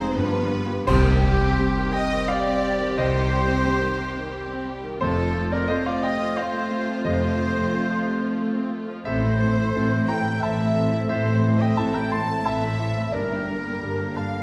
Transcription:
Already playing: double bass section F1, grand piano F2 G#3 G#4 C5 F5, french horn section G#3 C4, viola section C4 G#4, cello section C4, clarinet D#4, violin section C5
0.15 double bass section G1, grand piano G2, french horn section F3 D4, viola section G3 F4, cello section B3, clarinet D4, violin section B4
0.42 grand piano G3
0.66 grand piano F4 G4
0.87 double bass section C2, grand piano C2 C5, cello section C3, viola section C3 G3, french horn section G3 C4, violin section G4, flute section G4, oboe G4, concert bass drum, crash
1.05 viola section D#3
1.24 viola section G3
1.41 viola section C4
1.59 grand piano G3 C4 G4, viola section G3
1.77 viola section D#3
1.93 viola section C3, oboe D#5, flute section D#5, violin section D#5, grand piano G5
2.12 viola section D#3
2.28 viola section G3, oboe D5, flute section D5, violin section D5, grand piano F5
2.47 viola section C4
2.65 viola section G3
2.82 viola section D#3
2.97 double bass section C2, grand piano C2 D#5, cello section C3, viola section C3, oboe C5, violin section C5, flute section C5
3.15 viola section D#3
3.32 viola section G3
3.47 viola section C4
3.64 viola section G3, grand piano G3 C4 G4
3.82 viola section D#3
3.98 viola section C3
4.17 viola section D#3
4.33 viola section G3
4.51 viola section C4
4.67 viola section G3
4.85 viola section D#3
5.01 double bass section F1, grand piano F2 C5, cello section F2, viola section C3 A3, french horn section A3 C4, violin section F4 A4, flute section A4, oboe A4
5.18 viola section F3
5.34 viola section A3
5.51 viola section C4, oboe A#4, flute section A#4, violin section A#4, grand piano D5
5.68 viola section A3, grand piano A3 C4 F4 D#5, flute section C5, oboe C5, violin section C5
5.86 viola section F3, violin section D5, oboe D5, flute section D5, grand piano F5
6.02 viola section C3, oboe D#5, violin section D#5, flute section D#5, grand piano G5
6.19 viola section F3
6.37 viola section A3, oboe C5, flute section C5, violin section C5, grand piano F5
6.54 viola section C4
6.71 viola section A3
6.87 viola section F3
7.03 double bass section F1, cello section F2, grand piano F2 D#5, viola section C3, oboe C5, flute section C5, violin section C5
7.22 viola section F3
7.38 viola section A3
7.55 viola section C4
7.73 grand piano A3 C4 F4, viola section A3
7.90 viola section F3
8.06 viola section C3
8.23 viola section F3
8.39 viola section A3
8.56 viola section C4
8.73 viola section A3
8.89 viola section F3
9.05 double bass section A1, grand piano A2 E5, cello section A2, viola section E3 C4, french horn section A3 C4, violin section A4 C5, oboe C5, flute section C5
9.23 viola section A3, violin section E4
9.39 viola section E3 C4, violin section A4
9.56 viola section A3, violin section E4
9.72 double bass section A1, cello section A2, viola section E3, grand piano A3 C4 E4, violin section A4
9.77 viola section C4
9.91 viola section A3, violin section E4
10.07 viola section E3 C4, violin section A4 G5, oboe G5, flute section G5, grand piano A#5
10.24 viola section A3, violin section E4
10.41 double bass section A1, cello section A2, viola section E3 C4, violin section A4 E5, oboe E5, flute section E5, grand piano A5
10.57 viola section A3, violin section E4
10.75 viola section E3 C4, violin section A4
10.92 viola section A3, violin section E4
11.08 double bass section A1, grand piano A2 E5, cello section A2, viola section E3 C4, violin section A4 C5, flute section C5, oboe C5
11.27 viola section A3, violin section E4
11.43 viola section E3 C4, violin section A4
11.59 viola section A3, violin section E4 D#5, flute section D#5, oboe D#5, grand piano G5
11.76 double bass section A1, cello section A2, viola section E3 C4, grand piano A3 C4 E4 A5, violin section A4 E5, oboe E5, flute section E5
11.93 viola section A3, violin section E4 G5, flute section G5, oboe G5, grand piano A#5
12.11 viola section E3 C4, violin section A4 A5, oboe A5, flute section A5, grand piano C6
12.27 viola section A3, violin section E4
12.45 double bass section A1, cello section A2, viola section E3 C4, violin section A4 E5, flute section E5, oboe E5, grand piano A5
12.63 viola section A3, violin section E4
12.79 viola section E3 C4, violin section A4
12.97 viola section A3, violin section E4
13.12 double bass section G1, timpani G2, cello section G2, grand piano G2 D5, french horn section D3 A#3, viola section G3 D4, violin section A#4, oboe A#4, flute section A#4
13.31 viola section A#3, violin section G4
13.48 viola section G3 D4, violin section A#4
13.66 viola section A#3, violin section G4
13.82 double bass section G1, cello section G2, viola section G3 D4, grand piano A#3 D4 G4, violin section A#4
14.00 viola section A#3, violin section G4
14.16 viola section G3 D4, violin section A#4 F5, oboe F5, flute section F5, grand piano A5
14.36 viola section A#3, violin section G4

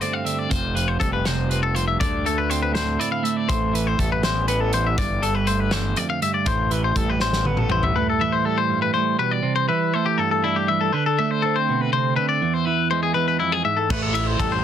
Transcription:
Already playing: clean electric guitar G2 D3 A3
0.01 clean electric guitar C4 D5, closed hi-hat
0.13 clean electric guitar F5
0.24 clean electric guitar D3 E5, closed hi-hat
0.39 clean electric guitar D5
0.50 fingered electric bass F1, clean electric guitar F2 C5, kick, closed hi-hat
0.75 clean electric guitar F3 B4, closed hi-hat
0.88 clean electric guitar C5
1.00 fingered electric bass F1, clean electric guitar G3 A4, kick, closed hi-hat
1.13 clean electric guitar B4
1.25 clean electric guitar C3 C5, snare, closed hi-hat
1.50 clean electric guitar C4 B4, closed hi-hat
1.63 clean electric guitar A4
1.75 clean electric guitar F3 C5, closed hi-hat
1.88 clean electric guitar E5
2.00 fingered electric bass D2, clean electric guitar D3 D5, kick, closed hi-hat
2.25 clean electric guitar A3 A4, closed hi-hat
2.38 clean electric guitar B4
2.50 clean electric guitar C4 C5, closed hi-hat
2.63 clean electric guitar B4
2.72 clean electric guitar A2 C5, snare, closed hi-hat
2.99 clean electric guitar E4 D5, closed hi-hat
3.12 clean electric guitar F5
3.23 clean electric guitar A3 E5, closed hi-hat
3.36 clean electric guitar D5
3.49 fingered electric bass A1, clean electric guitar A2 C5, kick, closed hi-hat
3.73 clean electric guitar E3 B4, closed hi-hat
3.87 clean electric guitar C5
3.99 fingered electric bass A1, clean electric guitar G3 A4, kick, closed hi-hat
4.12 clean electric guitar B4
4.22 clean electric guitar E2 C5, snare, closed hi-hat
4.48 clean electric guitar B3 B4, closed hi-hat
4.60 clean electric guitar A4
4.73 clean electric guitar E3 C5, closed hi-hat
4.87 clean electric guitar E5
4.98 fingered electric bass G1, clean electric guitar G2 D5, kick, closed hi-hat
5.22 clean electric guitar D3 A4, closed hi-hat
5.35 clean electric guitar B4
5.47 clean electric guitar A3 C5, closed hi-hat
5.60 clean electric guitar B4
5.71 clean electric guitar E2 C5, snare, closed hi-hat
5.96 clean electric guitar F2 D5, closed hi-hat
6.10 clean electric guitar F5
6.22 clean electric guitar G2 E5, closed hi-hat
6.34 clean electric guitar D5
6.46 fingered electric bass A1, clean electric guitar A2 C5, kick, closed hi-hat
6.71 clean electric guitar E3 B4, closed hi-hat
6.84 clean electric guitar C5
6.96 fingered electric bass A1, clean electric guitar G3 A4, kick, closed hi-hat
7.10 clean electric guitar B4
7.20 clean electric guitar E2 C5, snare
7.33 snare
7.45 clean electric guitar B3 B4, high tom
7.57 clean electric guitar A4, mid tom
7.70 clean electric guitar E3 C5, mid tom
7.83 clean electric guitar E5, floor tom
7.95 clean electric guitar A2 B4
8.09 clean electric guitar A4
8.20 clean electric guitar E3 E5
8.32 clean electric guitar C5
8.45 clean electric guitar G3 A4
8.58 clean electric guitar C5
8.70 clean electric guitar G2
8.82 clean electric guitar B4
8.94 clean electric guitar A2 C5
9.19 clean electric guitar B2 B4
9.31 clean electric guitar D5
9.43 clean electric guitar C3
9.56 clean electric guitar C5
9.69 clean electric guitar E3 B4
9.94 clean electric guitar A3 C5
10.06 clean electric guitar G4
10.18 clean electric guitar G2 A4
10.31 clean electric guitar A4
10.44 clean electric guitar D4 E4
10.56 clean electric guitar G4
10.68 clean electric guitar E3 E5
10.81 clean electric guitar A4
10.92 clean electric guitar D3 B4
11.06 clean electric guitar A4
11.19 clean electric guitar A3 E5
11.31 clean electric guitar C5
11.42 clean electric guitar C4 A4
11.56 clean electric guitar C5
11.69 clean electric guitar B2
11.81 clean electric guitar B4
11.93 clean electric guitar C3 C5
12.16 clean electric guitar D3 B4
12.29 clean electric guitar D5
12.42 clean electric guitar E2
12.54 clean electric guitar C5
12.65 clean electric guitar E3 B4
12.91 clean electric guitar G#3 C5
13.03 clean electric guitar G#4
13.14 clean electric guitar E2 B4
13.28 clean electric guitar B4
13.40 clean electric guitar F2 E4
13.52 clean electric guitar G#4
13.65 clean electric guitar G#2 E5
13.77 clean electric guitar A4
13.90 fingered electric bass A1, clean electric guitar A2 B4, kick, crash
14.02 clean electric guitar A4
14.13 clean electric guitar E3 E5, ride
14.27 clean electric guitar C5
14.39 fingered electric bass A1, clean electric guitar G3 A4, kick, ride
14.52 clean electric guitar C5

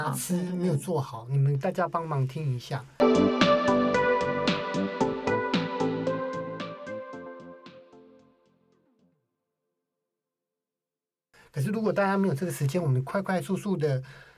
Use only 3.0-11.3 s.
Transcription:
Already playing: analog polysynth D5
3.01 synth pluck B3 G4 A4
3.15 analog synth bass G2, closed hi-hat
3.41 analog synth bass G1, analog polysynth D5, snare, closed hi-hat
3.68 analog synth bass G1, synth pluck B3 G4 B4, kick, closed hi-hat
3.81 analog synth bass G1
3.94 analog synth bass G1, analog polysynth B4, kick, closed hi-hat
4.21 analog synth bass G1, kick, closed hi-hat
4.34 analog synth bass G1
4.47 analog synth bass G1, snare, closed hi-hat
4.74 analog synth bass G2, closed hi-hat
5.01 analog synth bass A1, synth pluck C4 G4 A4, kick, closed hi-hat
5.27 analog synth bass A2, synth pluck C4 G4 A4, analog polysynth B4, kick, closed hi-hat
5.54 analog synth bass A1, snare, closed hi-hat
5.80 analog synth bass A1, synth pluck C4 G4 A4, closed hi-hat
5.93 analog synth bass A1
6.07 analog synth bass A1, analog polysynth C5, closed hi-hat
6.33 analog synth bass A1, kick, closed hi-hat
6.47 analog synth bass A1
6.60 analog synth bass A1, analog polysynth D5, snare, closed hi-hat
6.86 analog synth bass A2, analog polysynth C5, closed hi-hat
7.13 analog synth bass F1, synth pluck C4 F4 A4, closed hi-hat
7.26 synth pluck C4 F4 A4
7.40 analog synth bass F2, closed hi-hat
7.66 analog synth bass F1, snare, closed hi-hat
7.93 analog synth bass F1, synth pluck C4 F4 A4, kick, closed hi-hat
8.06 analog synth bass F1
8.19 analog synth bass F1, kick, closed hi-hat
8.46 analog synth bass F1, closed hi-hat
8.59 analog synth bass F1
8.72 analog synth bass F1, closed hi-hat, high tom
8.86 mid tom
8.99 analog synth bass F2, closed hi-hat, mid tom
9.12 floor tom

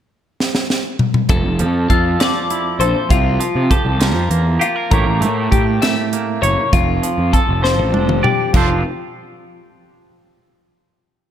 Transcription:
0.40 snare
0.55 snare
0.70 snare
0.99 mid tom
1.14 mid tom
1.29 picked electric bass F1, clean electric guitar F2 A4, kick, closed hi-hat
1.45 picked electric bass F1
1.59 picked electric bass F2, clean electric guitar F3, closed hi-hat
1.90 picked electric bass F2, clean electric guitar F4 A4, kick, closed hi-hat
2.20 clean electric guitar F3 D5, snare, closed hi-hat
2.50 clean electric guitar E4, closed hi-hat
2.80 picked electric bass A#1, clean electric guitar A4 C5, closed hi-hat
3.09 picked electric bass C2, clean electric guitar C3 F4, kick, closed hi-hat
3.40 clean electric guitar F3, closed hi-hat
3.55 picked electric bass C3
3.70 clean electric guitar G4 A4, kick, closed hi-hat
3.85 picked electric bass C2
4.00 clean electric guitar F3 A#4, snare, closed hi-hat
4.15 picked electric bass F2
4.30 picked electric bass E2, clean electric guitar A#3, closed hi-hat
4.59 clean electric guitar F4 G4, closed hi-hat
4.76 clean electric guitar A#4
4.91 picked electric bass A1, clean electric guitar A2 A3 A#3 G4 A#4 C#5, kick, closed hi-hat
5.07 picked electric bass A1
5.21 picked electric bass A2, clean electric guitar A3, closed hi-hat
5.51 picked electric bass A2, clean electric guitar G4, kick, closed hi-hat
5.82 clean electric guitar A3 E5, snare, closed hi-hat
6.13 clean electric guitar A#3, closed hi-hat
6.42 picked electric bass F#1, clean electric guitar C#5, closed hi-hat
6.73 picked electric bass F1, clean electric guitar F2 F4, kick, closed hi-hat
7.03 clean electric guitar F3, closed hi-hat
7.18 picked electric bass F2
7.33 clean electric guitar A4, kick, closed hi-hat
7.49 picked electric bass F1
7.62 clean electric guitar F3 C5, snare
7.79 picked electric bass A1
7.93 picked electric bass F1, clean electric guitar D4, high tom
8.09 mid tom
8.23 clean electric guitar G4 D5, mid tom
8.53 picked electric bass F1, clean electric guitar F2 F3 D4 F4 A4 C5, kick, crash

